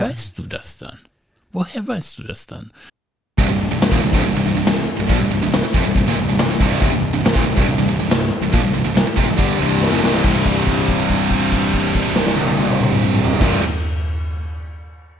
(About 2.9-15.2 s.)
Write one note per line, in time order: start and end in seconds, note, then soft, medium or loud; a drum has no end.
3.38 3.48 C1 medium
3.38 3.48 C2 medium
3.38 3.48 G2 medium
3.38 kick loud
3.38 open hi-hat medium
3.48 3.69 C1 medium
3.48 3.66 C2 medium
3.48 3.66 G2 medium
3.70 3.80 C1 medium
3.70 3.81 C2 medium
3.70 3.81 G2 medium
3.81 3.91 C1 medium
3.81 3.91 C2 medium
3.81 3.92 G2 medium
3.81 snare loud
3.81 open hi-hat medium
3.91 4.01 D#1 medium
3.91 4.02 D#2 medium
3.91 4.02 A#2 loud
3.91 kick loud
4.02 4.12 C1 medium
4.02 4.12 C2 medium
4.02 4.14 G2 medium
4.13 4.23 C1 medium
4.13 4.24 C2 medium
4.13 4.24 G2 medium
4.13 kick loud
4.24 4.34 C1 medium
4.24 4.34 C2 medium
4.24 4.34 G2 medium
4.24 open hi-hat medium
4.35 4.45 C1 medium
4.35 4.45 C2 medium
4.35 4.46 G2 medium
4.46 4.56 C1 medium
4.46 4.57 C2 medium
4.46 4.56 G2 medium
4.54 4.66 C1 medium
4.54 4.63 C2 medium
4.54 4.67 G2 medium
4.58 4.66 C2 medium
4.66 4.87 C1 medium
4.66 4.85 C2 medium
4.66 4.85 G2 medium
4.66 snare loud
4.66 open hi-hat medium
4.99 5.09 C1 medium
4.99 5.09 C2 medium
4.99 5.10 G2 medium
5.09 5.20 A#1 medium
5.09 5.20 A#2 medium
5.09 5.20 F3 loud
5.09 kick loud
5.09 open hi-hat medium
5.20 5.30 C1 medium
5.20 5.32 C2 medium
5.20 5.32 G2 medium
5.30 5.42 C1 medium
5.30 5.42 C2 medium
5.30 5.41 G2 medium
5.34 5.43 G2 medium
5.43 5.52 C1 medium
5.43 5.53 C2 medium
5.43 5.54 G2 medium
5.53 5.63 C1 medium
5.53 5.64 C2 medium
5.53 5.65 G2 medium
5.53 snare loud
5.53 open hi-hat medium
5.64 muted distorted electric guitar stroke medium
5.64 muted picked electric bass stroke soft
5.64 muted overdriven electric guitar stroke medium
5.74 5.84 F1 medium
5.74 5.85 F2 medium
5.74 5.85 C3 loud
5.74 kick loud
5.86 5.95 C1 medium
5.86 5.95 C2 medium
5.86 5.95 G2 medium
5.96 6.06 C1 medium
5.96 6.07 C2 medium
5.96 6.07 G2 medium
5.96 kick medium
5.96 open hi-hat soft
6.06 6.16 D#1 loud
6.06 6.17 D#2 medium
6.06 6.17 A#2 loud
6.17 6.27 C1 medium
6.17 6.27 C2 medium
6.17 6.27 G2 medium
6.28 6.37 C1 medium
6.28 6.36 C2 medium
6.28 6.36 G2 medium
6.37 6.48 C1 medium
6.37 6.48 C2 medium
6.37 6.48 G2 medium
6.37 snare loud
6.37 open hi-hat medium
6.49 6.59 C1 medium
6.49 6.58 C2 medium
6.49 6.58 G2 medium
6.59 6.80 C1 medium
6.59 6.80 C2 medium
6.59 6.81 G2 loud
6.59 6.81 C3 loud
6.59 kick medium
6.81 6.92 C1 loud
6.81 6.92 C2 medium
6.81 6.93 G2 medium
6.81 kick medium
6.81 open hi-hat medium
6.92 7.12 C1 medium
6.92 7.10 C2 medium
6.92 7.10 G2 medium
7.13 7.23 C1 medium
7.13 7.24 C2 medium
7.13 7.24 G2 medium
7.24 7.34 C1 medium
7.24 7.34 C2 medium
7.24 7.35 G2 medium
7.24 snare loud
7.24 open hi-hat medium
7.35 7.44 D#1 medium
7.35 7.45 D#2 medium
7.35 7.45 A#2 loud
7.35 kick loud
7.44 7.55 C1 medium
7.44 7.54 C2 medium
7.44 7.55 G2 medium
7.55 7.65 C1 medium
7.55 7.66 C2 medium
7.55 7.66 G2 medium
7.55 kick loud
7.66 7.77 C1 medium
7.66 7.78 C2 medium
7.66 7.78 G2 medium
7.66 open hi-hat medium
7.77 7.87 C1 medium
7.77 7.88 C2 medium
7.77 7.89 G2 medium
7.88 7.98 C1 medium
7.88 7.98 C2 medium
7.88 7.99 G2 medium
7.99 8.09 C1 medium
7.99 8.09 C2 medium
7.99 8.09 G2 medium
8.10 8.30 C1 medium
8.10 8.27 C2 medium
8.10 8.28 G2 medium
8.10 snare loud
8.10 open hi-hat medium
8.41 8.52 C1 medium
8.41 8.50 C2 medium
8.41 8.51 G2 medium
8.50 8.63 A#1 medium
8.50 8.61 A#2 medium
8.50 8.62 F3 loud
8.50 kick loud
8.50 open hi-hat medium
8.61 8.73 C1 medium
8.61 8.72 C2 medium
8.61 8.72 G2 medium
8.73 8.84 C1 medium
8.73 8.84 C2 medium
8.73 8.83 G2 medium
8.84 8.95 C1 medium
8.84 8.94 C2 medium
8.84 8.94 G2 medium
8.95 9.05 C1 medium
8.95 9.04 C2 medium
8.95 9.07 G2 medium
8.95 snare loud
8.95 open hi-hat medium
9.06 muted overdriven electric guitar stroke medium
9.06 muted picked electric bass stroke soft
9.06 muted distorted electric guitar stroke medium
9.17 9.27 F1 medium
9.17 9.27 F2 medium
9.17 9.28 C3 medium
9.17 kick medium
9.27 9.38 C1 medium
9.27 9.37 C2 medium
9.27 9.36 G2 medium
9.37 9.59 G1 medium
9.37 9.58 G2 medium
9.37 9.59 D3 medium
9.37 9.60 G3 medium
9.37 kick loud
9.37 open hi-hat medium
9.59 9.91 C1 medium
9.59 9.91 C2 loud
9.59 9.92 G2 loud
9.59 9.92 C3 loud
9.83 snare medium
9.92 10.03 F#1 medium
9.92 10.02 F#2 medium
9.92 10.03 C#3 medium
9.92 snare medium
10.02 10.23 C1 medium
10.02 10.23 C2 medium
10.02 10.24 G2 loud
10.02 10.25 C3 loud
10.02 snare medium
10.14 snare medium
10.24 13.32 C1 medium
10.24 13.38 C2 medium
10.24 13.41 G2 medium
10.24 13.43 C3 loud
10.24 kick loud
10.24 crash medium
10.46 kick medium
10.46 crash soft
10.56 crash soft
10.67 kick medium
10.67 crash soft
10.78 crash soft
10.88 kick medium
10.88 crash soft
10.98 crash soft
11.09 kick medium
11.09 crash soft
11.19 crash medium
11.30 kick medium
11.30 crash soft
11.40 crash medium
11.51 kick medium
11.51 crash medium
11.62 crash soft
11.72 kick medium
11.72 crash soft
11.83 crash soft
11.94 kick medium
11.94 crash medium
12.05 crash medium
12.16 snare medium
12.27 snare medium
12.36 high tom medium
12.47 high tom medium
12.59 high tom medium
12.70 mid tom medium
12.81 mid tom medium
12.92 mid tom loud
13.03 mid tom loud
13.14 mid tom loud
13.24 floor tom loud
13.35 13.59 C2 medium
13.35 floor tom medium
13.41 13.59 C1 medium
13.41 13.61 G2 medium
13.41 13.62 C3 medium
13.41 kick loud
13.41 snare medium
13.41 crash loud